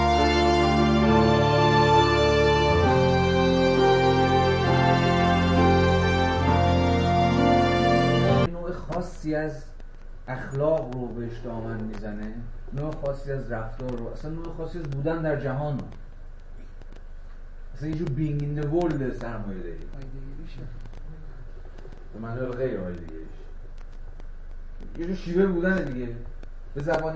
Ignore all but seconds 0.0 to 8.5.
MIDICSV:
0, 0, Header, 1, 9, 480
1, 0, Start_track
1, 0, Tempo, 899550
1, 1529, Time_signature, 4, 2, 24, 8
1, 4513, End_track
2, 0, Start_track
2, 0, Title_t, "Violin section"
2, 0, Program_c, 0, 48
2, 0, Note_on_c, 0, 77, 73
2, 555, Note_off_c, 0, 77, 0
2, 575, Note_on_c, 0, 81, 71
2, 1528, Note_off_c, 0, 81, 0
2, 1537, Note_on_c, 0, 79, 66
2, 2475, Note_off_c, 0, 79, 0
2, 2487, Note_on_c, 0, 77, 62
2, 2970, Note_off_c, 0, 77, 0
2, 2970, Note_on_c, 0, 79, 62
2, 3453, Note_off_c, 0, 79, 0
2, 3457, Note_on_c, 0, 77, 60
2, 4396, Note_off_c, 0, 77, 0
2, 4420, Note_on_c, 0, 79, 57
2, 4513, Note_off_c, 0, 79, 0
2, 4513, End_track
3, 0, Start_track
3, 0, Title_t, "Violin section"
3, 0, Program_c, 1, 48
3, 0, Note_on_c, 1, 70, 55
3, 87, Note_on_c, 1, 69, 61
3, 93, Note_off_c, 1, 70, 0
3, 328, Note_on_c, 1, 67, 51
3, 332, Note_off_c, 1, 69, 0
3, 567, Note_on_c, 1, 65, 51
3, 572, Note_off_c, 1, 67, 0
3, 1044, Note_on_c, 1, 74, 65
3, 1046, Note_off_c, 1, 65, 0
3, 1516, Note_off_c, 1, 74, 0
3, 1529, Note_on_c, 1, 72, 59
3, 2006, Note_on_c, 1, 70, 62
3, 2010, Note_off_c, 1, 72, 0
3, 2249, Note_off_c, 1, 70, 0
3, 2249, Note_on_c, 1, 69, 56
3, 2971, Note_off_c, 1, 69, 0
3, 2979, Note_on_c, 1, 72, 58
3, 3212, Note_off_c, 1, 72, 0
3, 3213, Note_on_c, 1, 69, 54
3, 3454, Note_off_c, 1, 69, 0
3, 3458, Note_on_c, 1, 70, 52
3, 3935, Note_off_c, 1, 70, 0
3, 3939, Note_on_c, 1, 74, 59
3, 4417, Note_off_c, 1, 74, 0
3, 4420, Note_on_c, 1, 72, 50
3, 4513, Note_off_c, 1, 72, 0
3, 4513, End_track
4, 0, Start_track
4, 0, Title_t, "Viola section"
4, 0, Program_c, 2, 48
4, 0, Note_on_c, 2, 65, 60
4, 0, Note_on_c, 2, 74, 61
4, 1508, Note_off_c, 2, 65, 0
4, 1508, Note_off_c, 2, 74, 0
4, 1526, Note_on_c, 2, 67, 60
4, 1526, Note_on_c, 2, 72, 60
4, 3430, Note_off_c, 2, 67, 0
4, 3431, Note_off_c, 2, 72, 0
4, 3458, Note_on_c, 2, 74, 57
4, 3460, Note_on_c, 2, 58, 59
4, 4513, Note_off_c, 2, 58, 0
4, 4513, Note_off_c, 2, 74, 0
4, 4513, End_track
5, 0, Start_track
5, 0, Title_t, "French horn"
5, 0, Program_c, 3, 60
5, 0, Note_on_c, 3, 65, 78
5, 566, Note_on_c, 3, 69, 86
5, 574, Note_off_c, 3, 65, 0
5, 1524, Note_on_c, 3, 67, 84
5, 1532, Note_off_c, 3, 69, 0
5, 2485, Note_on_c, 3, 65, 67
5, 2493, Note_off_c, 3, 67, 0
5, 2878, Note_off_c, 3, 65, 0
5, 2969, Note_on_c, 3, 67, 73
5, 3297, Note_off_c, 3, 67, 0
5, 3456, Note_on_c, 3, 65, 74
5, 4409, Note_on_c, 3, 67, 73
5, 4417, Note_off_c, 3, 65, 0
5, 4513, Note_off_c, 3, 67, 0
5, 4513, End_track
6, 0, Start_track
6, 0, Title_t, "Grand piano"
6, 0, Program_c, 4, 0
6, 0, Control_c, 4, 64, 127
6, 0, Note_on_c, 4, 38, 50
6, 81, Note_off_c, 4, 38, 0
6, 96, Note_on_c, 4, 62, 37
6, 99, Note_on_c, 4, 65, 39
6, 99, Note_on_c, 4, 69, 42
6, 554, Note_off_c, 4, 62, 0
6, 556, Note_off_c, 4, 65, 0
6, 556, Note_off_c, 4, 69, 0
6, 577, Note_on_c, 4, 45, 45
6, 1037, Note_off_c, 4, 45, 0
6, 1051, Note_on_c, 4, 62, 42
6, 1055, Note_on_c, 4, 65, 39
6, 1056, Note_on_c, 4, 69, 41
6, 1508, Note_off_c, 4, 62, 0
6, 1510, Note_off_c, 4, 65, 0
6, 1510, Note_off_c, 4, 69, 0
6, 1527, Note_on_c, 4, 41, 51
6, 1540, Control_c, 4, 64, 0
6, 1611, Control_c, 4, 64, 127
6, 1994, Note_off_c, 4, 41, 0
6, 2008, Note_on_c, 4, 60, 36
6, 2011, Note_on_c, 4, 65, 37
6, 2014, Note_on_c, 4, 67, 39
6, 2468, Note_off_c, 4, 60, 0
6, 2470, Note_off_c, 4, 65, 0
6, 2471, Note_off_c, 4, 67, 0
6, 2487, Note_on_c, 4, 36, 43
6, 2955, Note_off_c, 4, 36, 0
6, 2969, Note_on_c, 4, 60, 38
6, 2972, Note_on_c, 4, 65, 40
6, 2974, Note_on_c, 4, 69, 41
6, 3430, Note_off_c, 4, 60, 0
6, 3432, Note_off_c, 4, 65, 0
6, 3433, Note_off_c, 4, 69, 0
6, 3454, Note_on_c, 4, 41, 50
6, 3463, Control_c, 4, 64, 0
6, 3538, Control_c, 4, 64, 127
6, 3918, Note_off_c, 4, 41, 0
6, 3936, Note_on_c, 4, 60, 35
6, 3941, Note_on_c, 4, 62, 36
6, 3941, Note_on_c, 4, 70, 36
6, 4394, Note_off_c, 4, 60, 0
6, 4396, Note_off_c, 4, 62, 0
6, 4397, Note_off_c, 4, 70, 0
6, 4416, Note_on_c, 4, 46, 42
6, 4513, Note_off_c, 4, 46, 0
6, 4513, End_track
7, 0, Start_track
7, 0, Title_t, "Harp"
7, 0, Program_c, 5, 46
7, 0, Note_on_c, 5, 50, 49
7, 0, Note_on_c, 5, 62, 41
7, 0, Note_on_c, 5, 65, 39
7, 0, Note_on_c, 5, 81, 44
7, 1430, Note_on_c, 5, 41, 48
7, 1456, Note_on_c, 5, 60, 42
7, 1472, Note_off_c, 5, 65, 0
7, 1479, Note_on_c, 5, 65, 38
7, 1498, Note_off_c, 5, 50, 0
7, 1502, Note_on_c, 5, 67, 39
7, 1510, Note_off_c, 5, 62, 0
7, 1674, Note_off_c, 5, 81, 0
7, 3352, Note_off_c, 5, 41, 0
7, 3359, Note_on_c, 5, 41, 48
7, 3377, Note_off_c, 5, 60, 0
7, 3383, Note_on_c, 5, 60, 37
7, 3408, Note_on_c, 5, 62, 37
7, 3430, Note_on_c, 5, 58, 36
7, 3459, Note_off_c, 5, 67, 0
7, 3560, Note_off_c, 5, 65, 0
7, 4513, Note_off_c, 5, 41, 0
7, 4513, Note_off_c, 5, 58, 0
7, 4513, Note_off_c, 5, 60, 0
7, 4513, Note_off_c, 5, 62, 0
7, 4513, End_track
8, 0, Start_track
8, 0, Title_t, "Cello section"
8, 0, Program_c, 6, 48
8, 0, Note_on_c, 6, 38, 60
8, 1526, Note_off_c, 6, 38, 0
8, 1528, Note_on_c, 6, 41, 57
8, 3432, Note_off_c, 6, 41, 0
8, 3449, Note_on_c, 6, 41, 55
8, 4513, Note_off_c, 6, 41, 0
8, 4513, End_track
9, 0, Start_track
9, 0, Title_t, "Double bass section"
9, 0, Program_c, 7, 48
9, 0, Note_on_c, 7, 38, 56
9, 1528, Note_off_c, 7, 38, 0
9, 1531, Note_on_c, 7, 29, 58
9, 3433, Note_off_c, 7, 29, 0
9, 3455, Note_on_c, 7, 29, 53
9, 4513, Note_off_c, 7, 29, 0
9, 4513, End_track
0, 0, End_of_file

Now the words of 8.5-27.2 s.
نوع خاصی از اخلاق رو بهش دامن می‌زنه نوع خاصی از رفتار رو. اصلا نوع خاصی از بودن در جهان. رو اصلا یه being in the world سرمایه داری. به معنی غیر هایدگریش یه جور شیوه بودن دیگه. به زبان